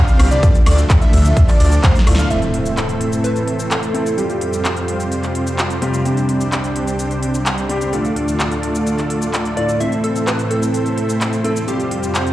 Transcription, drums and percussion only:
0.08 closed hi-hat, shaker
0.19 open hi-hat, ride, high woodblock
0.31 closed hi-hat, shaker
0.43 kick, closed hi-hat, ride, shaker
0.55 closed hi-hat, shaker
0.66 open hi-hat, ride, high woodblock
0.78 closed hi-hat, shaker
0.90 kick, clap, closed hi-hat, ride, shaker
1.01 closed hi-hat, shaker
1.13 open hi-hat, ride
1.25 closed hi-hat, shaker
1.37 kick, closed hi-hat, ride, shaker
1.48 clap, open hi-hat, shaker
1.60 open hi-hat, ride
1.72 closed hi-hat, shaker
1.84 kick, snare, clap, closed hi-hat, ride, shaker
1.95 snare, closed hi-hat, shaker
2.07 open hi-hat, ride, high woodblock
2.15 snare, closed hi-hat
2.19 shaker
2.30 closed hi-hat, shaker
2.42 closed hi-hat, shaker
2.54 closed hi-hat
2.66 closed hi-hat, shaker
2.77 clap, closed hi-hat, shaker
2.89 closed hi-hat, shaker
3.01 closed hi-hat
3.12 closed hi-hat, shaker
3.24 closed hi-hat, shaker
3.36 closed hi-hat, shaker
3.48 closed hi-hat
3.59 closed hi-hat, shaker
3.71 clap, closed hi-hat, shaker
3.83 closed hi-hat, shaker
3.94 closed hi-hat
4.06 closed hi-hat, shaker
4.18 closed hi-hat, shaker
4.30 closed hi-hat, shaker
4.41 closed hi-hat
4.53 closed hi-hat, shaker
4.65 clap, closed hi-hat, shaker
4.77 closed hi-hat, shaker
4.88 closed hi-hat
5.00 closed hi-hat, shaker
5.12 closed hi-hat, shaker
5.23 clap, closed hi-hat, shaker
5.35 closed hi-hat
5.47 closed hi-hat, shaker
5.59 clap, closed hi-hat, shaker
5.70 closed hi-hat, shaker
5.82 closed hi-hat
5.94 closed hi-hat, shaker
6.05 closed hi-hat, shaker
6.17 closed hi-hat, shaker
6.29 closed hi-hat
6.41 closed hi-hat, shaker
6.52 clap, closed hi-hat, shaker
6.64 closed hi-hat, shaker
6.76 closed hi-hat
6.87 closed hi-hat, shaker
6.99 closed hi-hat, shaker
7.11 closed hi-hat, shaker
7.23 closed hi-hat
7.34 closed hi-hat, shaker
7.46 clap, closed hi-hat, shaker
7.58 closed hi-hat, shaker
7.69 closed hi-hat
7.81 closed hi-hat, shaker
7.93 closed hi-hat, shaker
8.05 closed hi-hat, shaker
8.16 closed hi-hat
8.28 closed hi-hat, shaker
8.40 clap, closed hi-hat, shaker
8.52 closed hi-hat, shaker
8.63 closed hi-hat
8.75 closed hi-hat, shaker
8.87 closed hi-hat, shaker
8.98 clap, closed hi-hat, shaker
9.10 closed hi-hat
9.22 closed hi-hat, shaker
9.34 clap, closed hi-hat, shaker
9.45 closed hi-hat, shaker
9.57 closed hi-hat
9.69 closed hi-hat, shaker
9.80 closed hi-hat, shaker
9.92 closed hi-hat, shaker
10.04 closed hi-hat
10.16 closed hi-hat, shaker
10.27 clap, closed hi-hat, shaker
10.39 closed hi-hat, shaker
10.51 closed hi-hat
10.62 closed hi-hat, shaker
10.74 closed hi-hat, shaker
10.86 closed hi-hat, shaker
10.98 closed hi-hat
11.09 closed hi-hat, shaker
11.21 clap, closed hi-hat, shaker
11.33 closed hi-hat, shaker
11.44 closed hi-hat
11.56 closed hi-hat, shaker
11.68 closed hi-hat, shaker
11.80 closed hi-hat, shaker
11.91 closed hi-hat
12.03 closed hi-hat, shaker
12.15 clap, closed hi-hat, shaker
12.27 closed hi-hat, shaker

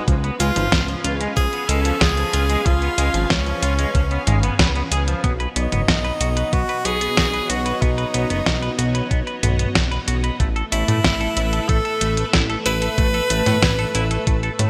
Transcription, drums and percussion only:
0.08 kick, closed hi-hat
0.24 closed hi-hat
0.40 closed hi-hat
0.56 closed hi-hat, mid tom
0.72 kick, snare, closed hi-hat
0.88 closed hi-hat
1.04 closed hi-hat
1.21 closed hi-hat
1.37 kick, closed hi-hat
1.53 closed hi-hat
1.69 closed hi-hat
1.85 closed hi-hat
2.01 kick, snare, closed hi-hat
2.17 closed hi-hat
2.33 closed hi-hat
2.50 closed hi-hat
2.66 kick, closed hi-hat
2.82 closed hi-hat
2.98 closed hi-hat
3.14 closed hi-hat
3.30 kick, snare, closed hi-hat
3.46 closed hi-hat
3.62 closed hi-hat
3.79 closed hi-hat
3.95 kick, closed hi-hat
4.11 closed hi-hat
4.27 closed hi-hat, mid tom
4.43 closed hi-hat
4.59 kick, snare, closed hi-hat
4.75 closed hi-hat
4.92 closed hi-hat
5.08 closed hi-hat
5.24 kick, closed hi-hat
5.40 closed hi-hat
5.56 closed hi-hat
5.72 closed hi-hat, mid tom
5.88 kick, snare, closed hi-hat
6.05 closed hi-hat
6.21 closed hi-hat
6.37 closed hi-hat
6.53 kick, closed hi-hat
6.69 closed hi-hat
6.85 closed hi-hat
7.01 closed hi-hat
7.17 kick, snare, closed hi-hat
7.34 closed hi-hat
7.50 closed hi-hat
7.66 closed hi-hat
7.82 kick, closed hi-hat
7.98 closed hi-hat
8.14 closed hi-hat
8.30 closed hi-hat
8.46 kick, snare, closed hi-hat
8.63 closed hi-hat
8.79 closed hi-hat
8.95 closed hi-hat
9.11 kick, closed hi-hat
9.27 closed hi-hat
9.43 closed hi-hat, mid tom
9.59 closed hi-hat
9.75 kick, snare, closed hi-hat
9.92 closed hi-hat
10.08 closed hi-hat
10.24 closed hi-hat
10.40 kick, closed hi-hat
10.56 closed hi-hat
10.72 closed hi-hat
10.88 closed hi-hat, mid tom
11.04 kick, snare, closed hi-hat
11.21 closed hi-hat
11.37 closed hi-hat
11.53 closed hi-hat
11.69 kick, closed hi-hat
11.85 closed hi-hat
12.01 closed hi-hat
12.17 closed hi-hat
12.33 kick, snare, closed hi-hat
12.50 closed hi-hat
12.66 closed hi-hat
12.82 closed hi-hat
12.98 kick, closed hi-hat
13.14 closed hi-hat
13.30 closed hi-hat
13.46 snare, closed hi-hat, mid tom
13.62 kick, snare, closed hi-hat
13.79 closed hi-hat
13.95 closed hi-hat
14.11 closed hi-hat
14.27 kick, closed hi-hat
14.43 closed hi-hat
14.59 closed hi-hat, mid tom

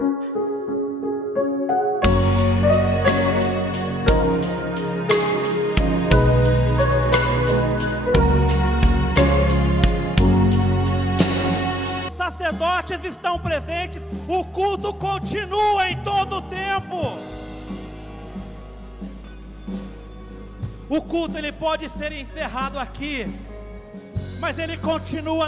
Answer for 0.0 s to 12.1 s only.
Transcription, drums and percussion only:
2.04 kick, crash
2.38 closed hi-hat
2.73 closed hi-hat
3.06 cross-stick, closed hi-hat
3.41 closed hi-hat
3.74 closed hi-hat
4.08 kick, closed hi-hat
4.43 closed hi-hat
4.77 closed hi-hat
5.10 cross-stick, closed hi-hat
5.44 closed hi-hat
5.77 kick, closed hi-hat
6.11 kick, closed hi-hat
6.45 closed hi-hat
6.80 closed hi-hat
7.13 cross-stick, closed hi-hat
7.47 closed hi-hat
7.80 closed hi-hat
8.14 kick, closed hi-hat
8.49 cross-stick, closed hi-hat
8.83 kick, closed hi-hat
9.16 cross-stick, closed hi-hat
9.50 closed hi-hat
9.83 kick, closed hi-hat
10.17 kick, closed hi-hat
10.52 closed hi-hat
10.85 closed hi-hat
11.19 snare, closed hi-hat
11.53 closed hi-hat
11.86 closed hi-hat

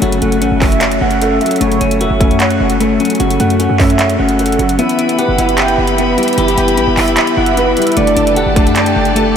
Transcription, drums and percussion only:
0.02 closed hi-hat
0.12 closed hi-hat
0.22 closed hi-hat
0.32 closed hi-hat
0.42 closed hi-hat
0.62 kick, clap, open hi-hat
0.72 closed hi-hat
0.81 clap, closed hi-hat
0.92 closed hi-hat
1.11 closed hi-hat
1.22 closed hi-hat
1.41 closed hi-hat
1.46 closed hi-hat
1.51 closed hi-hat
1.56 closed hi-hat
1.61 closed hi-hat
1.72 closed hi-hat
1.81 closed hi-hat
1.91 closed hi-hat
2.01 closed hi-hat
2.21 kick, closed hi-hat
2.31 closed hi-hat
2.40 clap, closed hi-hat
2.50 closed hi-hat
2.70 closed hi-hat
2.81 closed hi-hat
3.00 closed hi-hat
3.05 closed hi-hat
3.10 closed hi-hat
3.15 closed hi-hat
3.20 closed hi-hat
3.31 closed hi-hat
3.40 closed hi-hat
3.50 closed hi-hat
3.60 closed hi-hat
3.80 kick, clap, open hi-hat
3.90 closed hi-hat
3.99 clap, closed hi-hat
4.10 closed hi-hat
4.29 closed hi-hat
4.39 closed hi-hat
4.46 closed hi-hat
4.52 closed hi-hat
4.59 closed hi-hat
4.69 closed hi-hat
4.79 closed hi-hat
4.89 closed hi-hat
4.99 closed hi-hat
5.09 closed hi-hat
5.19 closed hi-hat
5.38 closed hi-hat
5.49 closed hi-hat
5.58 clap, closed hi-hat
5.68 closed hi-hat
5.87 closed hi-hat
5.98 closed hi-hat
6.18 closed hi-hat
6.23 closed hi-hat
6.28 closed hi-hat
6.33 closed hi-hat
6.38 closed hi-hat
6.48 closed hi-hat
6.58 closed hi-hat
6.68 closed hi-hat
6.77 closed hi-hat
6.97 clap, open hi-hat
7.08 closed hi-hat
7.17 clap, closed hi-hat
7.27 closed hi-hat
7.46 closed hi-hat
7.57 closed hi-hat
7.77 closed hi-hat
7.82 closed hi-hat
7.87 closed hi-hat
7.92 closed hi-hat
7.97 closed hi-hat
8.07 closed hi-hat
8.17 closed hi-hat
8.27 closed hi-hat
8.36 closed hi-hat
8.56 kick, closed hi-hat
8.67 closed hi-hat
8.76 clap, closed hi-hat
8.86 closed hi-hat
9.05 closed hi-hat
9.16 closed hi-hat

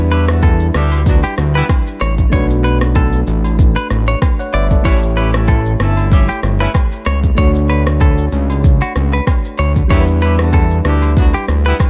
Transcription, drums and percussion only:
0.11 high agogo, shaker
0.28 cross-stick, shaker
0.42 kick, high agogo, low woodblock, shaker
0.60 shaker
0.74 cross-stick, shaker
0.92 high agogo, shaker
1.06 kick, shaker
1.23 high agogo, shaker
1.37 cross-stick, shaker
1.55 shaker
1.69 kick, cross-stick, high agogo, low woodblock, shaker
1.87 shaker
2.00 cross-stick, high agogo, shaker
2.18 kick, shaker
2.32 kick, high agogo, shaker
2.50 shaker
2.64 high agogo, shaker
2.81 cross-stick, shaker
2.95 kick, high agogo, low woodblock, shaker
3.13 shaker
3.27 shaker
3.44 high agogo, shaker
3.59 kick, shaker
3.76 high agogo, shaker
3.90 cross-stick, shaker
4.07 shaker
4.22 kick, cross-stick, high agogo, low woodblock, shaker
4.39 shaker
4.53 high agogo, shaker
4.71 kick, shaker
4.85 kick, high agogo, shaker
5.02 shaker
5.17 high agogo, shaker
5.34 cross-stick, shaker
5.48 kick, high agogo, low woodblock, shaker
5.65 shaker
5.80 cross-stick, shaker
5.97 high agogo, shaker
6.12 kick, shaker
6.28 high agogo, shaker
6.43 cross-stick, shaker
6.60 shaker
6.74 kick, cross-stick, high agogo, low woodblock, shaker
6.92 shaker
7.05 cross-stick, high agogo, shaker
7.24 kick, shaker
7.37 kick, high agogo, shaker
7.55 shaker
7.69 high agogo, shaker
7.86 cross-stick, shaker
8.00 kick, high agogo, low woodblock, shaker
8.18 shaker
8.32 shaker
8.50 high agogo, shaker
8.64 kick, shaker
8.81 high agogo, shaker
8.95 cross-stick, shaker
9.13 shaker
9.27 kick, cross-stick, high agogo, low woodblock, shaker
9.45 shaker
9.58 high agogo, shaker
9.76 kick, shaker
9.90 kick, high agogo, shaker
10.07 shaker
10.22 high agogo, shaker
10.38 cross-stick, shaker
10.53 kick, high agogo, low woodblock, shaker
10.70 shaker
10.85 cross-stick, shaker
11.02 high agogo, shaker
11.17 kick, shaker
11.33 high agogo, shaker
11.48 cross-stick, shaker
11.66 shaker
11.79 kick, cross-stick, high agogo, low woodblock, shaker

